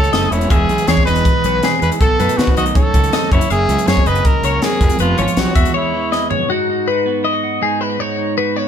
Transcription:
0.00 0.13 F#2 medium
0.00 0.51 F#3 medium
0.00 0.49 A3 medium
0.00 0.32 A4 medium
0.00 0.12 C#5 medium
0.00 closed hi-hat soft
0.13 0.30 F#1 medium
0.13 0.32 G#2 medium
0.13 0.32 D#5 medium
0.13 snare medium
0.13 closed hi-hat soft
0.31 0.48 E1 medium
0.31 0.50 F#2 medium
0.31 0.52 E4 medium
0.31 0.51 C#5 medium
0.31 closed hi-hat soft
0.41 closed hi-hat medium
0.50 0.65 E1 medium
0.50 2.00 E2 medium
0.50 0.87 E3 medium
0.50 0.70 G#3 medium
0.50 1.45 F#4 medium
0.50 0.90 G#4 medium
0.50 0.88 E5 medium
0.50 kick loud
0.50 closed hi-hat medium
0.69 0.76 B1 medium
0.69 1.06 G#3 medium
0.69 closed hi-hat medium
0.78 closed hi-hat medium
0.88 0.95 E2 medium
0.88 1.81 E3 medium
0.88 1.07 G#4 medium
0.88 1.05 C#5 medium
0.88 snare loud
0.88 closed hi-hat medium
0.97 kick medium
1.05 1.21 E1 medium
1.05 1.63 G#3 soft
1.05 1.77 B4 medium
1.05 1.44 D#5 medium
1.05 closed hi-hat medium
1.15 closed hi-hat medium
1.25 1.82 B2 medium
1.25 kick loud
1.25 closed hi-hat medium
1.44 1.58 B1 medium
1.44 2.95 F#4 medium
1.44 1.64 B4 medium
1.44 closed hi-hat medium
1.63 1.99 G#3 medium
1.63 2.01 G#4 medium
1.63 snare loud
1.63 closed hi-hat medium
1.82 1.89 E2 medium
1.82 1.98 E3 medium
1.82 1.90 B4 medium
1.82 closed hi-hat medium
1.92 closed hi-hat medium
2.00 2.15 B1 medium
2.00 2.38 B2 medium
2.00 2.39 A4 medium
2.00 2.20 A4 medium
2.00 kick loud
2.00 closed hi-hat medium
2.20 2.27 F#2 medium
2.20 2.57 A3 medium
2.20 2.57 B4 medium
2.20 closed hi-hat medium
2.29 closed hi-hat medium
2.37 2.45 B2 medium
2.37 3.30 D#3 medium
2.37 2.56 F#4 medium
2.37 snare loud
2.37 closed hi-hat medium
2.47 kick medium
2.57 2.71 B1 medium
2.57 3.12 A3 soft
2.57 2.65 F#4 medium
2.57 2.76 D#5 medium
2.57 closed hi-hat medium
2.66 closed hi-hat medium
2.75 3.29 F#2 medium
2.75 3.34 A4 medium
2.75 3.13 C#5 medium
2.75 kick loud
2.75 closed hi-hat medium
2.94 3.08 C#2 medium
2.94 3.30 F#4 medium
2.94 kick medium
2.94 closed hi-hat medium
3.04 closed hi-hat medium
3.13 3.30 A3 medium
3.13 3.32 D#5 medium
3.13 snare loud
3.13 closed hi-hat medium
3.31 3.39 F#1 medium
3.31 4.79 F#2 medium
3.31 3.51 E4 medium
3.31 3.50 C#5 medium
3.31 kick medium
3.31 closed hi-hat soft
3.41 closed hi-hat medium
3.50 3.65 F#1 medium
3.50 3.88 A#3 medium
3.50 3.89 G#4 loud
3.50 3.88 E5 medium
3.50 closed hi-hat medium
3.68 3.76 C#2 medium
3.68 4.62 F#3 medium
3.68 closed hi-hat soft
3.78 closed hi-hat medium
3.88 3.95 F#2 medium
3.88 4.44 A#3 soft
3.88 4.07 G#4 medium
3.88 4.08 C#5 medium
3.88 snare loud
3.88 closed hi-hat medium
3.97 kick medium
4.06 4.20 F#1 medium
4.06 4.63 C#3 medium
4.06 4.28 B4 medium
4.06 4.44 D#5 medium
4.06 closed hi-hat medium
4.15 closed hi-hat medium
4.25 4.82 E4 medium
4.25 4.64 A#4 medium
4.25 kick loud
4.25 closed hi-hat medium
4.43 4.58 C#2 medium
4.43 4.80 A#3 medium
4.43 4.63 C#5 medium
4.43 closed hi-hat medium
4.62 4.80 F#3 medium
4.62 5.00 G#4 medium
4.62 5.00 A#4 medium
4.62 snare loud
4.62 closed hi-hat medium
4.81 4.88 F1 medium
4.81 5.54 F2 medium
4.81 kick medium
4.81 closed hi-hat medium
4.89 closed hi-hat medium
4.99 5.14 F1 medium
4.99 5.36 B3 medium
4.99 5.40 F4 medium
4.99 5.18 B4 medium
4.99 closed hi-hat medium
5.18 5.26 G#1 medium
5.18 5.54 F3 medium
5.18 5.55 C#5 medium
5.18 closed hi-hat medium
5.28 closed hi-hat medium
5.37 5.44 B1 medium
5.37 5.54 B3 medium
5.37 5.76 F#4 medium
5.37 snare loud
5.37 closed hi-hat medium
5.55 5.63 E1 medium
5.55 6.50 E2 medium
5.55 5.74 E5 medium
5.55 kick medium
5.55 closed hi-hat medium
5.65 closed hi-hat medium
5.74 6.12 G#3 medium
5.74 6.28 E4 medium
5.74 6.12 C#5 medium
5.94 6.48 E3 medium
6.12 6.48 G#3 medium
6.12 6.30 D#5 medium
6.12 snare medium
6.30 6.48 B2 medium
6.30 6.50 C#5 medium
6.30 floor tom medium
6.50 7.60 G#2 medium
6.50 6.69 D#4 medium
6.50 6.87 F#4 medium
6.50 6.88 F#4 medium
6.70 7.61 D#4 medium
6.88 7.06 F#4 medium
6.88 7.25 B4 medium
7.06 8.55 B3 medium
7.06 7.24 F#4 medium
7.24 7.33 E4 medium
7.24 7.62 D#5 medium
7.33 7.42 F#4 medium
7.43 7.80 F#4 medium
7.61 7.97 G#2 medium
7.61 7.97 D#4 medium
7.61 7.81 G#4 medium
7.81 7.90 E4 medium
7.81 8.00 B4 medium
7.90 7.99 F#4 medium
8.00 8.67 G#2 medium
8.00 8.17 D#4 medium
8.00 8.38 F#4 medium
8.00 8.37 C#5 medium
8.18 8.67 D#4 medium
8.38 8.56 F#4 medium
8.38 8.56 B4 medium
8.56 8.67 B3 medium
8.56 8.67 F#4 medium
8.56 8.67 C#5 medium

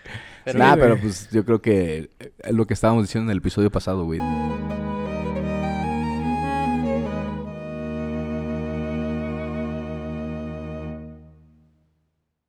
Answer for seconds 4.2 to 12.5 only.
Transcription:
4.20 5.03 D#2 soft
4.20 4.33 B3 soft
4.20 4.70 B4 soft
4.20 4.49 G#5 medium
4.31 4.53 A#3 soft
4.50 5.08 G#3 soft
4.50 4.58 B4 medium
4.70 5.08 B4 soft
4.70 4.77 D#5 medium
4.88 5.07 B4 medium
5.06 7.25 D#2 soft
5.06 5.86 G3 soft
5.06 5.44 A#4 medium
5.06 5.24 D#5 medium
5.25 5.29 B4 medium
5.35 5.39 C#5 soft
5.42 6.24 A#4 medium
5.42 5.64 D#5 medium
5.63 5.84 G5 medium
5.83 6.23 A#3 soft
5.83 6.04 G#5 medium
6.03 6.21 A#5 medium
6.22 6.31 B3 soft
6.22 7.07 G#4 medium
6.22 6.83 G#5 medium
6.44 6.67 C#4 medium
6.65 6.86 B3 soft
6.85 7.08 A#3 soft
6.85 7.07 C#5 medium
7.06 7.29 G#3 soft
7.06 7.28 B4 soft
7.06 7.29 D#5 medium
7.28 7.50 B4 soft
7.50 10.84 D#2 soft
7.50 10.84 A#3 soft
7.50 10.85 F#4 soft
7.50 10.84 D#5 soft

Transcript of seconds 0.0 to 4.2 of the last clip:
Pero, nah, güey. pero pues yo creo que eh, lo que estábamos diciendo en el episodio pasado, güey,